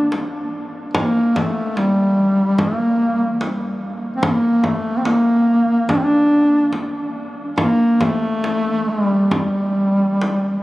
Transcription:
Already playing: D4
0.12 frame drum
0.94 A#3, frame drum
1.36 A3, frame drum
1.77 G3, frame drum
2.58 A#3, frame drum
3.41 frame drum
4.16 C4
4.23 A#3, frame drum
4.64 A3, frame drum
4.98 C4
5.05 A#3, frame drum
5.89 D4, frame drum
5.97 C4
6.03 D4
6.73 frame drum
7.58 A#3, frame drum
8.01 A3, frame drum
8.44 frame drum
8.89 G3
9.31 G3, frame drum
10.22 frame drum

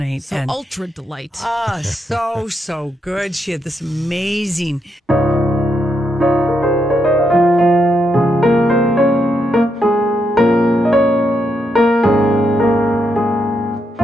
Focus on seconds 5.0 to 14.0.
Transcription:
5.09 C#2 G#2 D#4 F4 C#5
6.20 D#4 F4 C#5
6.48 A#4
6.62 G#4 C5
6.90 A#4 C#5
7.04 C5 D#5
7.19 C#5 F5
7.30 F3 F4
7.58 F3 F4
8.14 C#3 F3 G#3 G#4
8.43 A#3 A#4
8.69 C4 C5
8.97 C#4 C#5
9.54 A#3 A#4
9.82 G#3 G#4
10.37 A#2 F3 A#3 C#4 A#4
10.85 D#5
10.93 C#4 C#5
11.75 A#3 A#4
12.03 G#2 D#3 G#3 C#4 G#4
12.60 A#3 A#4
13.16 G#3 G#4
13.99 A2 A3 F4

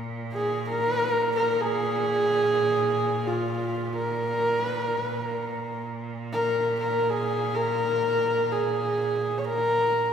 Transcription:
Already playing: A#2
0.33 G#4
0.68 A#4
1.35 A#4
1.61 G#4
3.27 F4
3.96 A#4
4.64 B4
4.82 A#4
5.02 B4
5.07 A#2
5.20 A#4
6.33 A#4
6.79 A#4
7.10 G#4
7.55 A#4
8.52 G#4
9.38 C#5
9.45 A#4

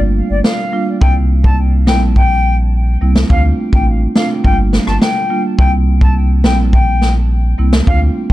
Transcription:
Already playing: G1 G3 A#3 D4 F4
0.30 G1 D5
0.44 F5, snare
0.73 G3 A#3 D4 F4
1.01 C2 G3 A#3 C4 E4 G5, kick
1.44 G3 A#3 C4 E4 A5, kick
1.87 A#1 G3 A#3 C4 E4 G5, snare
2.16 G5, kick
3.01 C2 G3 A#3 C4 E4
3.16 snare
3.30 D2 A3 C4 D4 F4 F5, kick
3.73 A1 A3 C4 D4 F4 G5, kick
4.16 A3 C4 D4 F4 F5, snare
4.44 G1 G3 A#3 D4 F4 G5, kick
4.73 snare
4.87 G1 A5, cross-stick
5.01 G5, snare
5.30 G3 A#3 D4 F4
5.58 C2 G3 A#3 C4 E4 G5, kick
6.01 G3 A#3 C4 E4 A5, kick
6.44 A#1 G3 A#3 C4 E4 G5, snare
6.73 G5, kick
7.02 snare
7.58 C2 G3 A#3 C4 E4
7.73 snare
7.87 D2 A3 C4 D4 F4 F5, kick

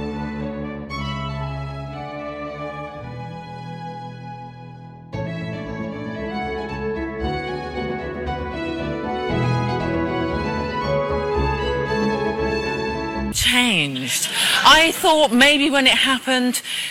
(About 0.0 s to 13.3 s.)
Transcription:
Already playing: D2 D3 A4 A5
0.14 B4
0.39 C#5
0.65 D5
0.90 C#2 C#3 E5 C#6
1.02 B5
1.29 A5
1.42 G#5
1.93 D2 D3 D5 F#5
2.19 E5
2.46 F#5
2.59 G#5
2.86 F#5
2.98 E1 E2 B4 G#5
5.13 A1 A2 A3 C#4 E4 C#5
5.27 E4 E5
5.39 A1 A2 A3 C#4
5.53 A2 C#4 D4 E4 D5
5.65 A1 A2 A3 C#4 C#5
5.79 A2 C#4 E4
5.91 A1 A2 A3 C#4 D4 D5
6.05 A2 C#4 E4
6.16 C#2 E4 A4 E5
6.20 A3
6.29 C#2 F#4 F#5
6.34 C#4 E4
6.44 C#2 A3 C#4
6.57 C#2 C#4 E4 G#4 G#5
6.69 C#2 A3 A4 A5
6.95 C#2 A3 C#4 E4 E5
7.20 D2 B3 D4 F#4 F#5
7.48 D2 B3 D4 G#4 G#5
7.62 D2 B3 F#4
7.74 D2 B3 F#5
7.78 F#4
7.88 D2 B3 F#4
7.99 D2 B3 D4 E4 E5
8.14 D2 B3 F#4
8.26 D2 B3 F#4 B4 F#5
8.39 D2 B3 F#4
8.52 D2 B3 D4 E4 E5
8.65 D2 B3 F#4
8.79 D2 B3 D4 A4 D5
9.03 D2 B3 D4 F#4 F#5
9.29 E1 E2 G#3 E4 G#4 E5
9.43 G#4 G#5
9.56 E1 E2 G#3 B3
9.68 E2 B3 E4 F#4 F#5
9.80 E1 E2 G#3 E4 C#5 E5
9.92 E2 B3 E4
10.05 E1 E2 G#3 B3 F#4 F#5
10.09 F#5
10.19 E2 B3 E4
10.31 D2 G#3 B3 G#4 B4 G#5
10.44 D2 B3 E4 A4 A5
10.57 D2 G#3 D4
10.69 D2 B3 E4 B4 B5
10.81 D2 G#3 B3 G#4 C#5 C#6
10.85 C#6
11.06 D2 G#3 D4 G#5
11.11 D2 G#4 G#5
11.32 C#2 A3 A5
11.36 C#2 A4 C#5 A5
11.60 C#2 A3 C#4 B4 B5
11.74 C#2 A3 E4
11.87 C#2 A3 A4 A5
12.01 C#2 A3 E4
12.11 C#2 A3 C#4 G#5
12.15 G#4
12.25 C#2 A3 E4
12.37 C#2 A3 E4 A4 A5
12.50 C#2 A3 E4
12.63 C#2 A3 C#4 F#4
12.75 C#2 A3 E4
12.87 C#2 A3 E4
13.14 C#2 A3 C#4

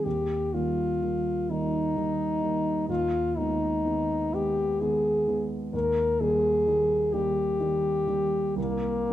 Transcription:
0.05 D#2 G4
0.54 D#3 G3 A#3 F4
1.01 D#3 G3 A#3
1.50 D#3 G3 A#3 D#4
1.96 D#3 G3 A#3
2.42 D#3 G3 A#3
2.89 D#2 F4
3.37 D#3 G#3 B3 D#4
3.85 D#3 G#3 B3
4.34 D#3 G#3 B3 G4
4.81 D#3 G#3 B3 G#4
5.27 D#3 G#3 B3
5.74 D#2 A#4
6.20 D#3 G3 A#3 G#4
6.67 D#3 G3 A#3
7.13 D#3 G3 A#3 G4
7.60 D#3 G3 A#3
8.07 D#3 G3 A#3
8.56 C2 A#3
9.09 D#3 G3 C4

